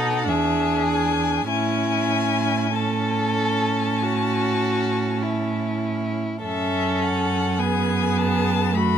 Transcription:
Already playing: B2 D#4 A4 F#5
0.28 E2 D4 G#4 E5
0.86 G#5
1.48 A2 C#4 E4 G#5
2.75 C#4 A4 A5
4.02 F#4
5.22 E4
6.42 F#2 C#4 A4 E5
7.02 F#5
7.58 B3 G#4 G#5
8.17 A5
8.73 A3 F#4 B5

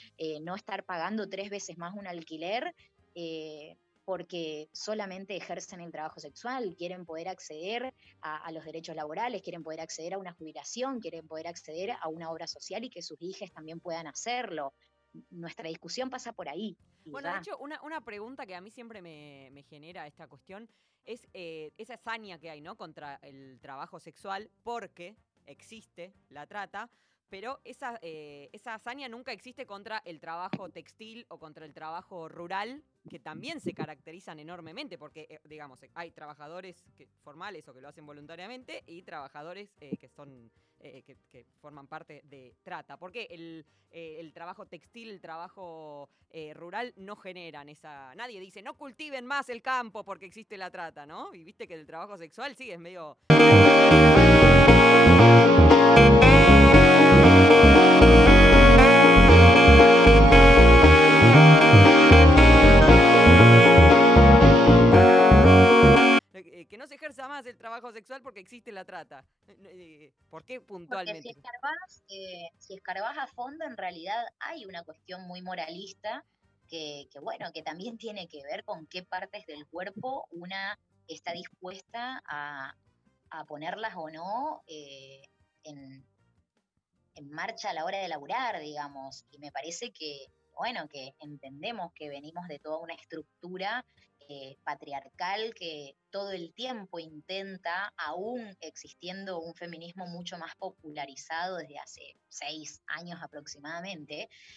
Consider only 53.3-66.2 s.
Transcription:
Already playing: D#3 A#3 C#4 D#4 G4 A#4 C#5 D#5 G5 C#6
53.38 A#3 C#4 D#4 G4 A#4
53.51 G2
53.64 D#3 A#3 C#4 D#4 G4 C#5
53.90 D#2 A#3 C#4 D#4 G4 A#4
54.15 A#1 D#3 A#3 C#4 D#4 G4 A#4
54.41 F1 C#4 D#4 G4 A#4
54.66 A#1 A#2 F3 A#3 C#4 F4 G#4 A#4 F5 G#5 C#6
54.92 C#4 F4 G#4 A#4
55.06 F2
55.18 A#2 F3 A#3 C#4 F4 G#4 A#4
55.44 C#4 F4 G#4 A#4
55.58 D#2
55.69 A#2 F3 A#3 C#4 F4 G#4 A#4
55.95 C#2 A#3 C#4 F4 G#4 A#4
56.20 G#1 A#2 F3 A#3 C#4 F4 G#4 A#4
56.47 C#2 C#4 F4 G#4 A#4
56.72 F#1 F#2 C#3 F#3 C#4 D#4 F#4 A#4 D#5 F#5
56.98 C#4 D#4 F#4 A#4
57.11 C#2
57.23 F#2 C#3 F#3 A#3 C#4 D#4 F#4 A#4
57.49 A#3 C#4 D#4 F#4 A#4
57.63 C#2
57.74 F#2 C#3 F#3 C#4 D#4 F#4 A#4
58.00 A#1 A#3 C#4 D#4 F#4 A#4
58.26 F#1 F#2 C#3 F#3 C#4 D#4 F#4 G#4
58.51 F1 A#2 F3 A#3 C#4 F4 G#4 A#4 F5 G#5
58.78 C#4
59.03 C#4 F4 G#4 A#4
59.16 F1
59.28 F2 A#2 F3 A#3 C#4 F4 G#4 A#4
59.54 A#3 C#4 F4 G#4 A#4
59.67 C#2
59.79 A#2 F3 A#3 C#4 F4 G#4 A#4
60.04 G#1 A#3 C#4 F4 G#4 A#4
60.30 F1 A#2 F3 A#3 C#4 F4 G#4 A#4
60.56 A#1 C#4 F4 G#4 A#4
60.82 D#2 D#3 A#3 C#4 D#4 G4 A#4 D#5 G5
61.08 C#4 D#4 G4 A#4
61.21 A#2
61.33 D#3 A#3 C#4 D#4 G4 A#4
61.59 A#3 C#4 D#4 G4 A#4
61.72 G2
61.84 D#3 A#3 C#4 D#4 G4 A#4
62.10 D#2 A#3 C#4 D#4 G4 C5
62.36 A#1 D#3 A#3 C#4 D#4 G4 A#4
62.62 F1 C#4 D#4 G4 A#4
62.81 D#4
62.87 A#1 A#2 F3 A#3 C#4 F4 G#4 A#4 F5 G#5
63.13 C#4 F4 G#4 A#4
63.26 F2
63.39 A#2 C#4 F4 G#4 A#4
63.64 C#4 F4 G#4 A#4
63.77 D#2
63.89 A#2 F3 A#3 C#4 F4 G#4 A#4
64.15 C#2 C#4 F4 G#4 A#4
64.40 G#1 A#2 F3 A#3 C#4 F4 G#4 A#4
64.66 A#1 C#4 F4 G#4 A#4
64.80 A#1
64.92 F#1 F#3 A#3 C#4 F#4 A#4 C#5 F#5 C#6
65.18 A#3 C#4 F#4 G#4
65.31 C#2
65.43 F#2 A#3 C#4 F#4 A#4
65.69 A#3 C#4 F#4 A#4
65.82 C#2
65.94 A#3 C#4 F#4 A#4

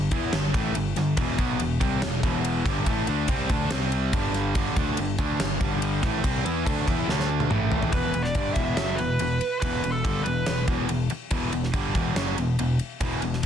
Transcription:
Already playing: G1
0.11 E2 E3 B3 E4, kick, ride
0.32 G1 G2 D3, snare, ride
0.54 A1 A2 E3 A3, kick, ride
0.74 G1 G2 D3, ride
0.96 G1 G2 D3, snare, ride
1.17 E1 E2 B2 E3, kick, ride
1.38 B1 B2 F#3 B3, kick, ride
1.59 E1 E2 B2, ride
1.80 C2 C3 G3 C4, kick, ride
2.02 E1 E2 B2, snare, ride
2.23 E1 E2 B2 E3, kick, ride
2.45 ride
2.66 G1 G2 D3 G3, kick, snare, ride
2.86 A1 A2 E3 A3, kick, ride
3.07 D2 D3 A3 D4, ride
3.28 C2 C3 G3 C4, kick, ride
3.49 D2 D3 A3 D4, kick, ride
3.71 C2 C3 G3 C4, snare, ride
3.92 ride
4.13 G1 G2 D3 G3, kick, ride
4.34 snare, ride
4.55 G1 G2 D3 G3, kick, ride
4.76 D2 D3 A3 D4, kick, ride
4.97 G1 G2 D3, ride
5.18 D2 D3 A3 D4, kick, ride
5.40 G1 G2 D3, snare, ride
5.60 G1 G2 D3 G3, kick, ride
5.82 ride
6.03 A1 A2 E3 A3, kick, snare, ride
6.24 C2 C3 G3 C4, kick, ride
6.45 E2 E3 B3 E4, ride
6.66 D2 D3 A3 D4, kick, ride
6.87 E2 E3 B3 E4, kick, ride
7.08 D2 D3 A3 D4, snare
7.20 snare
7.40 high tom
7.50 A1 A2 E3 A3, mid tom
7.72 floor tom
7.83 floor tom
7.92 E1 E2 B2 E3 B4, kick, ride
8.14 E1 E2 B2, ride
8.23 D5, snare
8.35 G1 G2 D3 G3, kick, ride
8.54 E1 E2 B2 E3 E5, kick, ride
8.75 F#1 F#2 C#3 E5, snare, ride
8.79 F#3
8.95 E1 E2 B4, ride
9.00 B2
9.19 E1 E2 B2, ride
9.41 ride
9.60 E1 E2 B4, kick, ride
9.65 B2 E3
9.83 E1 E2 B2, ride
9.92 A4
10.05 G1 G2 D3 G3, kick, ride
10.24 E1 E2 B2 B4, ride
10.46 E1 E2 B2, snare, ride
10.68 E1 E2 B2 E3, kick, ride
10.89 E1 E2 B2, ride
11.10 muted picked electric bass stroke, muted distorted electric guitar stroke, ride
11.31 E1 E2 B2 E3, kick, ride
11.52 E1 E2 B2, ride
11.64 snare
11.73 G1 G2 D3 G3, kick, ride
11.95 E1 E2 B2 E3, kick, ride
12.15 F#1 F#2 C#3 F#3, snare, ride
12.37 E1 E2 B2, ride
12.59 E1 E2 B2, ride
12.79 ride
13.00 E1 E2 B2 E3, kick, ride
13.22 E1 E2 B2, ride
13.33 snare

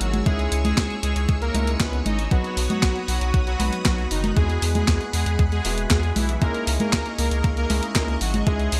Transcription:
Already playing: G#3 C#4 D#4 E4 G#4 C#5 C#6 E6
0.01 G#1 F#3 F#4, closed hi-hat
0.14 closed hi-hat, high conga
0.26 C#2 G#3 C#4 D#4 E4 G#4, kick, closed hi-hat
0.39 closed hi-hat
0.52 C#2, closed hi-hat
0.65 G#3 G#4, closed hi-hat, high conga
0.77 C#2, kick, snare, clap, closed hi-hat
0.90 closed hi-hat
1.03 C#2 G#3 G#4, closed hi-hat
1.16 C#2, closed hi-hat
1.29 C#2, kick, closed hi-hat
1.42 A#3 A#4, closed hi-hat
1.54 C#2 G#3 C#4 D#4 E4, closed hi-hat, high conga
1.67 closed hi-hat
1.80 C#2 B3 B4, kick, snare, clap, closed hi-hat
1.93 closed hi-hat
2.06 G#1 D#4 D#5, closed hi-hat, high conga
2.19 closed hi-hat
2.31 B1 F#3 B3 D#4 F#4 B4 B5 D#6, kick, closed hi-hat
2.44 closed hi-hat
2.57 B1, open hi-hat
2.70 F#3 F#4, closed hi-hat, high conga
2.83 B1, kick, snare, clap, closed hi-hat
2.96 closed hi-hat
3.08 B1 F#3 F#4, open hi-hat
3.21 B1, closed hi-hat
3.34 B1, kick, closed hi-hat
3.47 F#3 F#4, closed hi-hat
3.60 B1 B3 D#4 F#4 B4, open hi-hat, high conga
3.73 closed hi-hat
3.85 B1 F#3 F#4, kick, snare, clap, closed hi-hat
3.98 closed hi-hat
4.11 F#1 D#3 D#4, open hi-hat
4.24 closed hi-hat, high conga
4.37 E2 G#3 B3 E4 F#4 G#4 F#5, kick, closed hi-hat
4.50 closed hi-hat
4.62 E2, open hi-hat
4.75 G#3 G#4, closed hi-hat, high conga
4.88 E2, kick, snare, clap, closed hi-hat
5.01 closed hi-hat
5.13 E2 G#3 G#4, open hi-hat
5.26 E2, closed hi-hat
5.39 E2, kick, closed hi-hat
5.52 G#3 G#4, closed hi-hat
5.65 E1 G#3 B3 E4 F#4, open hi-hat
5.78 closed hi-hat
5.90 E2 G#3 G#4, kick, snare, clap, closed hi-hat
6.03 closed hi-hat
6.16 B1 E3 E4, open hi-hat, high conga
6.29 closed hi-hat
6.42 C#2 G#3 A#3 C#4 D#4 E4 A#4 D#5 C#6, kick, closed hi-hat
6.54 closed hi-hat
6.67 C#2, open hi-hat
6.80 A#3 A#4, closed hi-hat, high conga
6.93 C#2, kick, snare, clap, closed hi-hat
7.06 closed hi-hat
7.18 C#2 A#3 A#4, open hi-hat
7.31 C#2, closed hi-hat
7.44 C#2, kick, closed hi-hat
7.57 A#3 A#4, closed hi-hat
7.70 C#2 G#3 C#4 D#4 E4, open hi-hat, high conga
7.83 closed hi-hat
7.95 C#2 A#3 A#4, kick, snare, clap, closed hi-hat
8.08 closed hi-hat
8.21 G#1 F#3 F#4, open hi-hat
8.34 closed hi-hat, high conga
8.47 C#2 G#3 C#4 D#4 E4 G#4, kick, closed hi-hat
8.59 closed hi-hat
8.72 C#2, open hi-hat

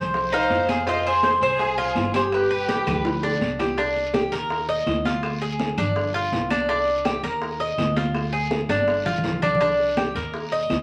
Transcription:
Already playing: C2 C5
0.14 high bongo, high conga, long guiro
0.32 D#4 C5 F5, high bongo, high conga
0.50 F2, high bongo, low bongo, high conga, short guiro
0.69 G#4, high bongo, high conga, short guiro, claves
0.87 F4 C5 D#5, high bongo, high conga, long guiro
1.05 G#4 C5, high bongo, high conga
1.23 C5, high bongo, high conga, short guiro, claves
1.41 C2 G#4 C5, high conga, short guiro
1.59 G#4, high bongo, high conga, long guiro
1.77 F4, high bongo, high conga
1.95 G1, high bongo, low bongo, high conga, short guiro, claves
2.14 G4 G#4 C5, high bongo, high conga, short guiro
2.32 G4 B4, high bongo, high conga, long guiro, claves
2.50 B4, high bongo, high conga
2.68 G4, high bongo, high conga, short guiro
2.86 D2 B4, high bongo, low conga, short guiro, claves
3.05 low bongo, high conga, long guiro
3.23 D4, high bongo, high conga
3.41 C2, high conga, short guiro
3.59 G4, low bongo, high conga, short guiro, claves
3.78 D4, high bongo, long guiro
3.96 high bongo, high conga
4.14 G4, high bongo, high conga, short guiro, claves
4.32 D#2 A#4, high conga, short guiro
4.50 high bongo, high conga, long guiro
4.68 D#5, high bongo, high conga
4.86 D2, high bongo, low bongo, high conga, short guiro, claves
5.05 F4, high bongo, high conga, short guiro
5.23 high bongo, high conga, long guiro, claves
5.41 G#4, high bongo, high conga
5.59 high bongo, high conga, short guiro
5.77 G1 D4, low conga, short guiro, claves
5.96 high bongo, high conga, long guiro
6.14 F4, high bongo, high conga
6.32 C2, high bongo, low bongo, high conga, short guiro
6.50 D4, high bongo, high conga, short guiro, claves
6.69 D4, high bongo, long guiro
6.87 high bongo, high conga
7.05 G4, high bongo, high conga, short guiro, claves
7.23 D#2 A#4, high conga, short guiro
7.42 high bongo, high conga, long guiro
7.60 D#5, high bongo, high conga
7.78 D2, high bongo, low bongo, high conga, short guiro, claves
7.96 F4, high bongo, high conga, short guiro
8.15 high bongo, high conga, long guiro, claves
8.33 G#4, high bongo, high conga
8.51 high bongo, high conga, short guiro
8.69 G1 D4, high conga, short guiro, claves
8.81 high conga
8.87 high bongo, long guiro
9.06 F4, high bongo, low conga
9.18 low conga
9.24 C2, high bongo, low bongo, short guiro
9.30 low conga
9.42 D4, high bongo, low conga, short guiro, claves
9.55 low conga
9.61 D4, high bongo, high conga, long guiro
9.79 high bongo, high conga
9.97 G4, high bongo, high conga, short guiro, claves
10.15 D#2 A#4, high conga, short guiro
10.34 high bongo, high conga, long guiro
10.52 D#5, high bongo, high conga
10.70 D2, high bongo, low bongo, high conga, short guiro, claves

